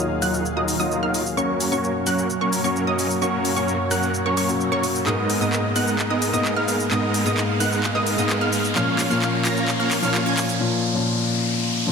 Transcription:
Already playing: D#2 D#3 F#3 A#3 D#4 F4 G#4 F5, riser
0.22 F#3 D#4 F4 A#4 F#5 F#6, open hi-hat, shaker
0.34 shaker
0.45 shaker
0.56 F#3 D#4 F4 A#4 D#5 D#6
0.68 open hi-hat, shaker
0.78 F#3 A#3 D#4 F4 A#4 D#5 D#6, shaker
0.92 shaker
1.03 F#3 D#4 F4 A#4 F5 F6
1.14 open hi-hat, shaker
1.26 shaker
1.37 F#2 F#3 A#3 C#4 F#4 A#4 C#5 C#6, shaker
1.61 open hi-hat, shaker
1.71 F#3 A#3 C#4 F#4 A#4 C#5 C#6, shaker
1.84 shaker
2.07 F#3 A#3 C#4 A#4 F#5 F#6, open hi-hat, shaker
2.18 shaker
2.30 shaker
2.41 F#3 A#3 C#4 A#4 C#5 C#6
2.53 open hi-hat, shaker
2.63 F#3 A#3 C#4 F#4 A#4 C#5 C#6, shaker
2.76 shaker
2.87 F#3 A#3 C#4 A#4 D#5 D#6
2.99 open hi-hat, shaker
3.11 shaker
3.21 F#3 A#3 C#4 F#4 A#4 C#5 C#6, shaker
3.45 open hi-hat, shaker
3.55 F#3 A#3 C#4 F#4 A#4 C#5 C#6, shaker
3.68 shaker
3.91 F#3 A#3 C#4 A#4 F#5 F#6, open hi-hat, shaker
4.03 shaker
4.14 shaker
4.26 F#3 A#3 C#4 A#4 C#5 C#6
4.37 F#3 A#3 C#4 A#4 C#5 C#6, open hi-hat, shaker
4.48 F#3 A#3 C#4 F#4, shaker
4.61 shaker
4.72 F#3 A#3 C#4 A#4 C#5 C#6
4.83 open hi-hat, shaker
4.95 shaker
5.06 G#2 G#3 B3 D#4 A#4 D#5 D#6, clap, shaker
5.30 open hi-hat, shaker
5.40 G#2 G#3 A#3 B3 D#4 A#4 D#5 D#6, shaker
5.53 clap, shaker
5.76 G#3 B3 D#4 A#4 F#5 F#6, open hi-hat, shaker
5.88 shaker
5.99 clap, shaker
6.10 G#3 B3 D#4 A#4 D#5 D#6
6.22 open hi-hat, shaker
6.32 G#2 G#3 A#3 B3 D#4 A#4 D#5 D#6, shaker
6.45 clap, shaker
6.56 G#3 B3 D#4 A#4 F5 F6
6.68 open hi-hat, shaker
6.80 shaker
6.91 G#2 G#3 B3 D#4 A#4 D#5 F5 D#6, clap, shaker
7.14 open hi-hat, shaker
7.25 G#2 G#3 A#3 B3 D#4 A#4 D#5 D#6, shaker
7.37 clap, shaker
7.60 G#3 B3 D#4 A#4 F#5 F#6, open hi-hat, shaker
7.72 shaker
7.84 clap, shaker
7.95 G#3 B3 D#4 A#4 D#5 D#6
8.07 open hi-hat, shaker
8.17 G#2 G#3 A#3 B3 D#4 A#4 D#5 D#6, shaker
8.30 clap, shaker
8.41 G#3 B3 D#4 A#4 F5 F6
8.53 open hi-hat, shaker
8.64 shaker
8.75 A#2 F3 A#3 C#4 F4 A#4 C#5 F5 F6, clap, shaker
8.99 clap, open hi-hat, shaker
9.09 A#2 F3 A#3 C#4 F4 C#5 F5 F6, shaker
9.22 clap, shaker
9.45 A#3 C#4 F4 C#5 A#5 A#6, clap, open hi-hat, shaker
9.57 shaker
9.68 clap, shaker
9.80 A#3 C#4 F4 C#5 F5 F6
9.91 clap, open hi-hat, shaker
10.02 A#2 F3 A#3 C#4 F4 C#5 F5 F6, shaker
10.14 clap, shaker
10.26 A#3 C#4 F4 C#5 G#5 G#6
10.37 clap, open hi-hat, shaker
10.49 shaker
10.60 A#2 F3 A#3 C#4 F4
10.94 A#2 F3 A#3 C#4 F4
11.86 A#2 F3 A#3 C#4 F4

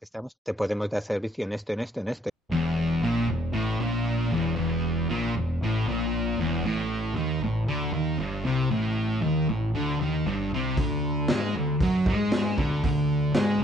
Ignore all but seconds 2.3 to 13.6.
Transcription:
2.50 E1 E2
3.01 A#1 A#2
3.27 E1 E2
3.53 A1 A2
3.79 A#1 A#2
4.32 E1 E2
4.56 E1 E2
5.10 A#1 A#2
5.35 E1 E2
5.61 A1 A2
5.86 A#1 A#2
6.37 E1 E2
6.62 A1 A2
7.13 D#2 D#3
7.40 A1 A2
7.67 D2 D3
7.92 D#2 D#3
8.17 G1 G2
8.44 C2 C3
8.71 A1 A2
9.22 D#2 D#3
9.49 A1 A2
9.74 D2 D3
9.99 D#2 D#3
10.25 G1 G2
10.52 C2 C3
10.77 D2 D3, kick, open hi-hat
11.28 G#2 G#3, snare, open hi-hat
11.54 D2 D3
11.80 F#2 F#3, kick, open hi-hat
12.06 G#2 G#3, kick
12.32 snare, open hi-hat
12.57 D2 D3, kick
12.83 D2 D3, kick, open hi-hat
13.32 G#2, snare, open hi-hat
13.36 G#3
13.58 D2

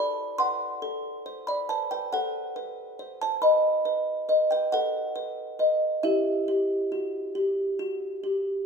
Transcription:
Already playing: E4 A4 B4 D5 B5
0.38 B4 F#5 C6
0.82 A4
1.26 C5
1.47 D5 B5
1.69 B4 C5 A5
1.91 B4 G5
2.13 A4 C5 F#5
2.56 B4
2.99 C5
3.21 C5 A5
3.42 B4 D#5 B5
3.85 B4
4.29 B4 D#5
4.51 B4 G5
4.72 A4 B4 F#5
5.16 B4
5.59 B4 D#5
6.03 E4 G4 E5
6.48 G4
6.92 F#4
7.35 G4
7.79 F#4
8.24 G4

